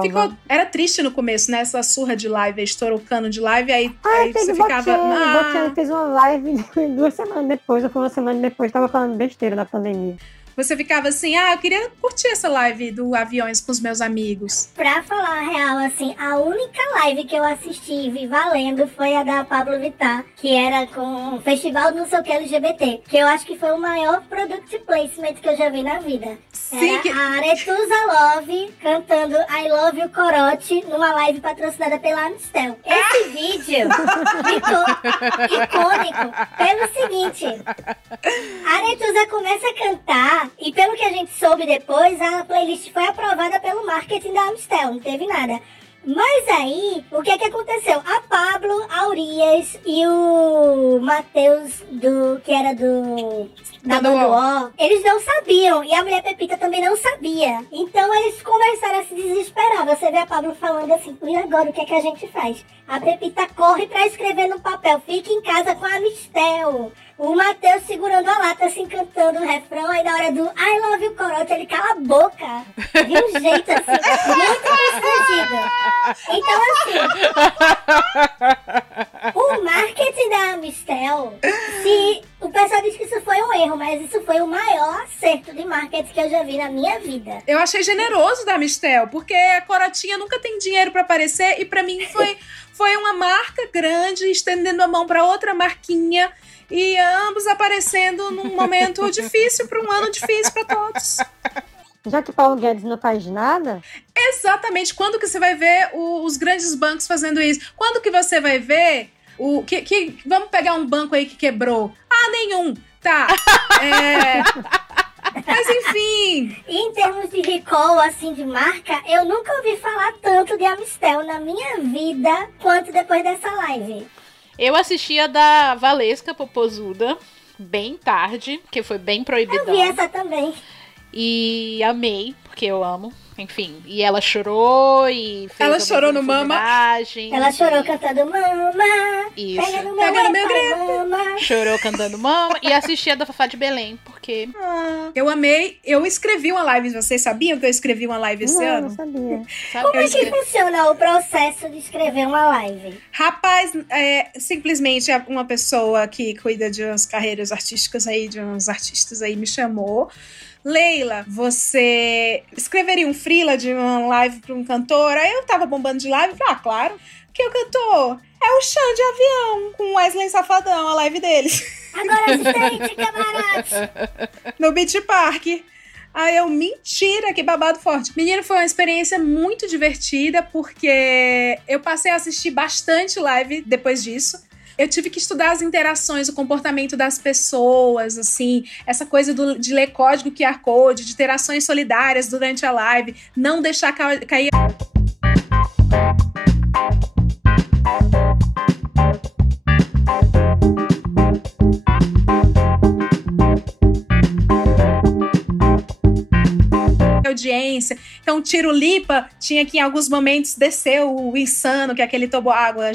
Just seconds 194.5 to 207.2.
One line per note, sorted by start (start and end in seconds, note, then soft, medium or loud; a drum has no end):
194.52 194.65 A#1 medium
194.52 194.70 G#3 medium
194.52 194.68 D#4 medium
194.52 194.68 G4 medium
194.52 194.67 C5 medium
194.52 closed hi-hat medium
194.68 muted clean electric guitar stroke soft
194.68 snare soft
194.80 muted fingered electric bass stroke soft
194.80 muted clean electric guitar stroke soft
194.80 closed hi-hat medium
194.95 195.06 G#1 medium
194.95 muted clean electric guitar stroke soft
194.95 kick loud
195.07 closed hi-hat medium
195.23 195.34 A#1 medium
195.23 195.35 G#3 medium
195.23 195.36 D#4 medium
195.23 195.36 G4 medium
195.23 195.37 D5 medium
195.35 muted clean electric guitar stroke soft
195.35 snare loud
195.35 closed hi-hat medium
195.51 195.61 G#1 medium
195.51 195.63 G#3 medium
195.51 195.64 D#4 medium
195.51 195.64 G4 medium
195.51 195.64 C5 medium
195.51 snare soft
195.63 muted clean electric guitar stroke soft
195.63 open hi-hat medium
195.79 195.91 G1 medium
195.79 muted clean electric guitar stroke soft
195.79 kick loud
195.91 196.27 F1 loud
195.91 196.09 G#3 medium
195.91 196.10 D#4 loud
195.91 196.10 G4 loud
195.91 196.10 C5 loud
195.91 kick loud
195.91 closed hi-hat medium
196.19 muted clean electric guitar stroke soft
196.19 kick medium
196.19 closed hi-hat medium
196.35 196.47 G#3 medium
196.35 196.47 D#4 medium
196.35 196.46 G4 medium
196.35 196.46 D5 medium
196.35 snare soft
196.47 196.69 A#1 medium
196.47 snare loud
196.47 closed hi-hat medium
196.63 muted clean electric guitar stroke soft
196.74 196.92 G#3 medium
196.74 196.91 D#4 loud
196.74 196.90 G4 loud
196.74 196.89 C5 loud
196.74 closed hi-hat medium
196.90 197.00 G#1 medium
196.90 muted clean electric guitar stroke soft
196.90 snare soft
197.02 muted fingered electric bass stroke soft
197.02 muted clean electric guitar stroke medium
197.02 closed hi-hat medium
197.17 197.27 A#1 medium
197.17 muted clean electric guitar stroke medium
197.17 kick medium
197.29 closed hi-hat medium
197.45 197.55 G#1 medium
197.45 197.57 G#3 medium
197.45 197.58 D#4 medium
197.45 197.58 G4 medium
197.45 197.58 C5 medium
197.45 kick medium
197.58 snare loud
197.58 closed hi-hat medium
197.73 197.83 C2 loud
197.73 muted clean electric guitar stroke soft
197.73 kick medium
197.73 snare soft
197.85 198.06 G#3 medium
197.85 198.01 D#4 medium
197.85 198.01 G4 medium
197.85 198.00 C5 medium
197.85 open hi-hat medium
198.01 198.11 G#1 medium
198.01 muted clean electric guitar stroke soft
198.01 kick loud
198.12 198.48 A#1 loud
198.12 198.30 G#3 medium
198.12 198.31 D4 medium
198.12 198.31 G4 medium
198.12 198.31 C5 medium
198.12 kick loud
198.12 closed hi-hat medium
198.41 muted clean electric guitar stroke soft
198.41 kick medium
198.41 closed hi-hat medium
198.56 198.68 G#3 soft
198.56 198.68 D4 medium
198.56 198.68 G4 medium
198.56 198.67 C5 medium
198.56 snare soft
198.68 snare loud
198.68 closed hi-hat medium
198.83 muted fingered electric bass stroke soft
198.83 muted clean electric guitar stroke soft
198.96 199.08 D2 medium
198.96 199.14 G#3 medium
198.96 199.13 D4 medium
198.96 199.12 G4 medium
198.96 199.12 C5 medium
198.96 closed hi-hat medium
199.12 muted clean electric guitar stroke soft
199.12 snare soft
199.24 muted fingered electric bass stroke soft
199.24 muted clean electric guitar stroke soft
199.24 closed hi-hat medium
199.39 199.49 C2 medium
199.39 muted clean electric guitar stroke soft
199.39 kick medium
199.51 closed hi-hat medium
199.67 199.77 D2 medium
199.67 199.79 G#3 medium
199.67 199.79 D4 medium
199.67 199.79 G4 medium
199.67 199.81 D5 medium
199.79 muted fingered electric bass stroke soft
199.79 snare loud
199.79 closed hi-hat medium
199.94 200.04 C2 medium
199.94 muted clean electric guitar stroke soft
199.94 snare soft
200.06 200.24 G#3 medium
200.06 200.22 D4 medium
200.06 200.22 G4 medium
200.06 200.21 C5 medium
200.06 open hi-hat medium
200.22 200.32 G1 medium
200.22 muted clean electric guitar stroke soft
200.22 kick loud
200.34 200.70 F1 loud
200.34 200.52 F3 medium
200.34 200.52 G#3 medium
200.34 200.52 D#4 medium
200.34 200.52 G4 medium
200.34 200.52 C5 medium
200.34 kick loud
200.34 closed hi-hat medium
200.62 200.79 G#3 medium
200.62 200.77 D#4 medium
200.62 200.77 G4 medium
200.62 muted clean electric guitar stroke soft
200.62 kick medium
200.62 closed hi-hat medium
200.77 200.89 G#3 medium
200.77 200.89 D#4 medium
200.77 200.83 D#4 soft
200.77 200.89 G4 medium
200.77 200.83 G4 soft
200.77 200.88 D5 medium
200.77 snare soft
200.89 200.97 D#4 soft
200.89 200.96 G4 soft
200.89 snare loud
200.89 closed hi-hat medium
201.05 201.19 F3 medium
201.05 muted clean electric guitar stroke soft
201.05 muted fingered electric bass stroke soft
201.17 201.30 A#1 medium
201.17 201.34 G#3 medium
201.17 201.35 G#3 medium
201.17 201.34 D#4 medium
201.17 201.32 D#4 medium
201.17 201.34 G4 medium
201.17 201.31 G4 medium
201.17 201.30 C5 medium
201.17 closed hi-hat medium
201.32 muted clean electric guitar stroke soft
201.32 snare soft
201.45 muted clean electric guitar stroke soft
201.45 muted fingered electric bass stroke soft
201.45 closed hi-hat medium
201.60 201.71 G#1 loud
201.60 201.74 G#3 medium
201.60 201.74 D#4 medium
201.60 201.75 G4 medium
201.60 muted clean electric guitar stroke soft
201.60 kick medium
201.73 closed hi-hat medium
201.87 201.98 A#1 medium
201.87 201.99 F3 medium
201.87 201.99 G#3 medium
201.87 201.99 D#4 medium
201.87 201.99 G4 medium
201.87 202.00 C5 medium
201.87 kick medium
202.00 202.17 F3 medium
202.00 muted clean electric guitar stroke soft
202.00 muted fingered electric bass stroke soft
202.00 snare loud
202.00 closed hi-hat medium
202.15 202.26 G#1 medium
202.15 muted clean electric guitar stroke soft
202.15 kick medium
202.15 snare soft
202.28 202.45 G#3 medium
202.28 202.46 G#3 medium
202.28 202.42 D#4 medium
202.28 202.43 D#4 medium
202.28 202.42 G4 medium
202.28 202.43 G4 medium
202.28 202.43 C5 medium
202.28 open hi-hat medium
202.43 202.54 G1 medium
202.43 202.49 D#4 soft
202.43 202.49 G4 soft
202.43 muted clean electric guitar stroke soft
202.43 kick loud
202.55 202.91 F1 loud
202.55 202.72 F3 medium
202.55 202.73 G#3 medium
202.55 202.74 D#4 medium
202.55 202.74 G4 medium
202.55 202.74 C5 medium
202.55 kick loud
202.55 closed hi-hat medium
202.83 203.00 G#3 medium
202.83 202.97 D#4 medium
202.83 202.97 G4 loud
202.83 muted clean electric guitar stroke soft
202.83 kick medium
202.83 closed hi-hat medium
202.98 203.11 G#3 medium
202.98 203.04 D#4 soft
202.98 203.11 D#4 medium
202.98 203.04 G4 soft
202.98 203.11 G4 medium
202.98 203.11 C5 medium
202.98 snare soft
203.11 203.17 D#4 soft
203.11 203.17 G4 soft
203.11 snare loud
203.11 closed hi-hat medium
203.26 203.40 F3 medium
203.26 muted fingered electric bass stroke soft
203.26 muted clean electric guitar stroke medium
203.39 203.52 A#1 medium
203.39 203.56 G#3 medium
203.39 203.57 G#3 medium
203.39 203.56 D#4 medium
203.39 203.55 D#4 medium
203.39 203.56 G4 medium
203.39 203.55 G4 medium
203.39 203.54 C5 medium
203.39 closed hi-hat medium
203.55 muted clean electric guitar stroke medium
203.55 snare soft
203.67 muted fingered electric bass stroke soft
203.67 muted clean electric guitar stroke soft
203.67 closed hi-hat medium
203.82 203.93 G#1 medium
203.82 203.96 G#3 medium
203.82 203.96 D#4 medium
203.82 203.96 G4 medium
203.82 muted clean electric guitar stroke soft
203.82 kick medium
203.94 closed hi-hat medium
204.10 204.20 A#1 medium
204.10 204.21 F3 medium
204.10 204.21 G#3 medium
204.10 204.22 D#4 medium
204.10 204.22 G4 medium
204.10 204.23 D5 medium
204.22 204.39 F3 medium
204.22 muted fingered electric bass stroke soft
204.22 muted clean electric guitar stroke soft
204.22 snare loud
204.22 closed hi-hat medium
204.38 204.48 G#1 medium
204.38 muted clean electric guitar stroke soft
204.38 snare soft
204.49 204.64 G#3 medium
204.49 204.66 G#3 medium
204.49 204.64 D#4 medium
204.49 204.64 G4 medium
204.49 204.64 C5 medium
204.49 open hi-hat medium
204.65 204.78 G1 medium
204.65 204.78 G#3 soft
204.65 204.70 D#4 soft
204.65 204.77 D#4 medium
204.65 204.70 G4 soft
204.65 204.77 G4 medium
204.65 204.77 C5 medium
204.65 kick loud
204.77 205.13 F1 loud
204.77 204.94 F3 medium
204.77 204.99 G#3 medium
204.77 204.99 D#4 loud
204.77 204.99 G4 medium
204.77 204.99 C5 medium
204.77 kick loud
204.77 closed hi-hat medium
205.03 205.21 G#3 medium
205.03 205.19 D#4 medium
205.03 205.19 G4 loud
205.03 muted clean electric guitar stroke medium
205.03 kick medium
205.03 closed hi-hat medium
205.20 205.33 G#3 medium
205.20 205.25 D#4 soft
205.20 205.33 D#4 medium
205.20 205.26 G4 soft
205.20 205.33 G4 medium
205.20 205.32 D5 medium
205.32 205.39 D#4 soft
205.32 205.39 G4 soft
205.32 snare loud
205.32 closed hi-hat medium
205.48 205.62 F3 medium
205.48 muted fingered electric bass stroke soft
205.48 muted clean electric guitar stroke soft
205.60 205.73 A#1 medium
205.60 205.78 G#3 medium
205.60 205.77 D#4 medium
205.60 205.78 D#4 medium
205.60 205.78 G4 medium
205.60 205.76 G4 medium
205.60 205.76 C5 medium
205.60 closed hi-hat medium
205.77 muted clean electric guitar stroke soft
205.77 snare soft
205.89 muted fingered electric bass stroke soft
205.89 muted clean electric guitar stroke soft
205.89 closed hi-hat medium
206.04 206.14 G#1 medium
206.04 206.18 G#3 medium
206.04 206.18 D#4 medium
206.04 206.18 G4 medium
206.04 muted clean electric guitar stroke soft
206.04 kick loud
206.16 closed hi-hat medium
206.32 206.42 A#1 medium
206.32 206.43 F3 medium
206.32 206.44 G#3 medium
206.32 206.45 D#4 medium
206.32 206.45 G4 medium
206.32 206.45 C5 medium
206.32 kick medium
206.44 206.61 F3 medium
206.44 muted fingered electric bass stroke soft
206.44 muted clean electric guitar stroke soft
206.44 snare loud
206.44 closed hi-hat medium
206.60 206.70 G#1 medium
206.60 muted clean electric guitar stroke soft
206.60 kick loud
206.60 snare soft
206.72 206.89 G#3 medium
206.72 206.90 G#3 medium
206.72 206.87 D#4 medium
206.72 206.88 D#4 medium
206.72 206.87 G4 medium
206.72 206.88 G4 medium
206.72 206.88 C5 medium
206.72 open hi-hat medium
206.88 206.97 G#1 medium
206.88 206.92 D#4 soft
206.88 206.92 G4 soft
206.88 muted clean electric guitar stroke soft
206.88 kick loud
206.99 207.24 A#1 loud
206.99 207.16 A#2 medium
206.99 207.16 F3 medium
206.99 207.17 G#3 medium
206.99 207.17 D4 loud
206.99 207.18 G4 medium
206.99 207.18 C5 medium
206.99 kick loud
206.99 closed hi-hat medium